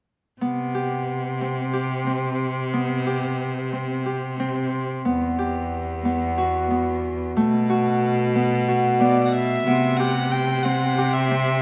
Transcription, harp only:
0.41 1.47 B3 medium
0.75 1.73 G4 soft
1.41 2.06 C4 medium
1.73 3.06 G4 soft
2.07 2.79 C4 medium
2.73 3.79 B3 medium
3.07 4.05 G4 soft
3.73 4.39 C4 medium
4.06 5.38 G4 soft
4.39 5.11 C4 medium
5.05 6.05 B3 medium
5.39 6.44 G4 soft
6.05 6.70 B3 medium
6.38 7.69 F#4 medium
6.71 8.35 B3 medium
7.37 10.69 A3 medium
7.70 8.68 F#4 medium
8.35 9.00 B3 medium
8.68 10.06 F#4 medium
9.01 9.66 B3 medium
9.67 10.71 B3 medium
10.00 10.98 G4 medium
10.65 11.31 C4 medium
10.98 11.61 G4 medium
11.31 11.61 C4 medium

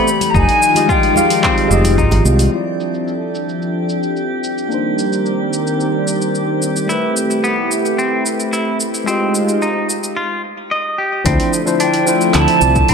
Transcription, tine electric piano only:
0.74 1.12 G#3 medium
0.74 1.13 F4 medium
0.74 1.13 G4 medium
0.74 1.14 D#5 medium
1.15 1.66 G#3 loud
1.15 1.67 F4 medium
1.15 1.68 G4 medium
1.15 1.68 F5 loud
1.68 2.49 G#3 medium
1.68 2.51 F4 medium
1.68 2.51 G4 medium
1.74 2.52 D#5 loud
2.50 4.66 C4 medium
2.50 4.67 E4 medium
2.54 4.68 F4 medium
2.54 4.69 D5 medium
4.69 6.85 A#3 medium
4.69 6.86 D4 medium
4.69 6.87 D#4 medium
4.74 6.88 C5 medium
6.86 9.03 A3 medium
6.86 9.05 G4 medium
6.92 9.06 B4 medium
9.04 10.15 G#3 medium
9.04 10.16 F4 medium
9.04 10.17 G4 medium
9.10 10.18 D#5 medium
11.24 11.61 F3 loud
11.24 11.61 D4 medium
11.24 11.62 E4 medium
11.24 11.62 C5 loud
11.65 12.03 F3 loud
11.65 12.04 D4 medium
11.65 12.04 E4 medium
11.65 12.05 C5 loud
12.06 12.58 F3 loud
12.06 12.58 D4 medium
12.06 12.59 E4 medium
12.06 12.59 C5 loud
12.60 12.93 F3 medium
12.60 12.93 D4 medium
12.60 12.93 E4 medium
12.60 12.93 D5 loud

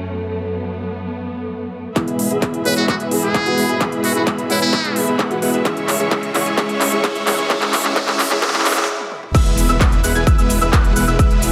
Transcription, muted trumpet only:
2.65 2.75 B4 medium
2.77 2.84 F#4 medium
2.89 2.96 F#4 medium
3.23 3.88 G#4 medium
4.04 4.11 F#4 medium
4.16 4.23 F#4 medium
4.50 4.59 E4 medium
4.62 5.08 E4 medium

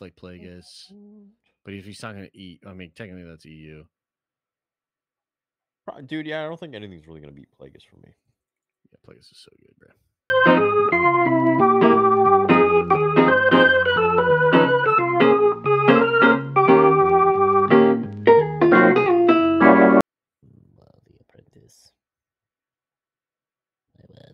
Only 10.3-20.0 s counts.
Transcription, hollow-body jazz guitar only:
10.46 10.56 F3 medium
10.46 10.57 C4 medium
10.46 10.57 D#4 medium
11.81 11.92 G#3 medium
11.81 11.92 A#3 medium
11.81 11.92 E4 medium
12.49 12.60 F3 medium
12.49 12.60 C4 medium
12.49 12.60 D#4 medium
12.49 12.60 G#4 medium
13.16 13.27 F3 medium
13.16 13.27 C4 medium
13.16 13.28 D#4 medium
13.16 13.28 G#4 medium
13.51 13.62 F3 medium
13.51 13.62 C4 medium
13.51 13.62 D#4 medium
13.51 13.62 G#4 medium
14.53 14.63 F3 medium
14.53 14.63 C#4 medium
14.53 14.64 D#4 medium
14.53 14.64 A4 medium
15.20 15.31 A#3 medium
15.20 15.31 C#4 medium
15.20 15.31 G#4 medium
15.20 15.31 C5 medium
15.88 15.99 A#3 medium
15.88 15.99 C#4 medium
15.88 15.99 G#4 medium
15.88 15.99 C5 medium
16.22 16.32 A#3 medium
16.22 16.33 C#4 medium
16.22 16.33 G#4 medium
16.22 16.33 C5 medium
16.68 16.88 D#3 medium
16.68 16.88 A#3 medium
16.68 16.88 C#4 medium
16.68 16.88 G4 medium
17.70 17.90 D#3 soft
17.70 17.90 A#3 medium
17.70 17.90 C#4 medium
17.70 17.90 G4 medium
18.27 18.41 A#4 medium
18.41 18.60 G#4 medium
18.61 18.72 F4 medium
18.75 18.94 F#4 medium
18.96 19.09 G#4 medium
19.09 19.29 F4 medium
19.29 19.70 E4 medium

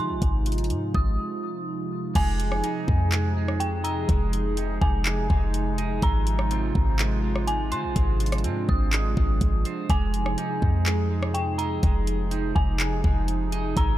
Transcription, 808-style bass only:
0.00 0.11 D#3 loud
0.10 0.21 G#1 loud
0.22 0.72 G#1 loud
0.70 0.93 G#2 loud
0.95 1.18 G#1 loud
2.15 2.62 F1 loud
2.88 4.05 F2 loud
4.09 4.79 F1 loud
4.82 5.28 F1 loud
5.30 6.00 F1 loud
6.02 6.72 G#1 loud
6.75 7.73 G#1 loud
7.72 7.85 D#3 loud
7.84 7.95 G#1 loud
7.96 8.46 G#1 loud
8.44 8.67 G#2 loud
8.69 9.15 G#1 loud
9.17 9.40 G#1 loud
9.41 9.64 G#1 loud
9.90 10.36 F1 loud
10.62 11.79 F2 loud
11.83 12.53 F1 loud
12.56 13.02 F1 loud
13.04 13.74 F1 loud
13.77 13.98 G#1 loud

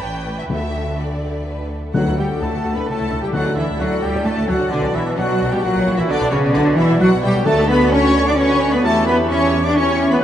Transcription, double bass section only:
0.01 0.49 A1 medium
0.50 1.72 D2 medium
1.94 1.99 D2 medium
2.07 2.11 D2 medium
2.17 2.22 D2 medium
2.29 2.34 D2 medium
2.41 2.46 D2 medium
2.53 2.57 D2 medium
2.64 2.69 D2 medium
2.76 2.81 D2 medium
2.88 2.93 C#2 medium
2.99 3.04 C#2 medium
3.11 3.15 C#2 medium
3.22 3.27 C#2 medium
3.34 3.38 D2 medium
3.45 3.49 D2 medium
3.55 3.60 D2 medium
3.68 3.73 D2 medium
3.79 3.84 D2 medium
3.91 3.96 D2 medium
4.02 4.07 D2 medium
4.14 4.19 D2 medium
4.25 4.30 D2 medium
4.37 4.42 D2 medium
4.49 4.53 D2 medium
4.60 4.65 D2 medium
4.72 4.77 B1 loud
4.83 4.88 B1 medium
4.94 4.99 B1 medium
5.05 5.10 B1 medium
5.17 5.22 B1 medium
5.29 5.33 B1 medium
5.41 5.45 B1 medium
5.53 5.57 B1 medium
5.63 5.68 A#1 medium
5.75 5.80 A#1 loud
5.86 5.91 A#1 medium
5.98 6.02 A#1 medium
6.10 6.14 B1 loud
6.21 6.25 B1 medium
6.32 6.37 B1 medium
6.43 6.48 B1 loud
6.56 6.60 B1 medium
6.67 6.71 B1 medium
6.78 6.83 B1 loud
6.90 6.94 B1 medium
7.02 7.06 B1 medium
7.13 7.17 B1 loud
7.24 7.29 B1 medium
7.36 7.40 B1 medium
7.48 8.81 D2 medium
8.84 10.21 E2 medium

